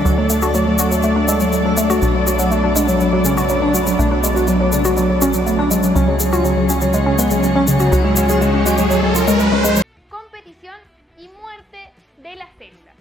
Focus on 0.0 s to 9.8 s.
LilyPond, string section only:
\new Staff \with { instrumentName = "String section" } { \time 4/4 \key b \dorian \tempo 4 = 122 << { <fis d' a' d''>1~ | <fis d' a' d''>1~ | <fis d' a' d''>1 | <fis cis' gis' cis''>1~ |
<fis cis' gis' cis''>1 | } \\ { a1 | b1~ | b1 | gis1~ |
gis1 | } >> }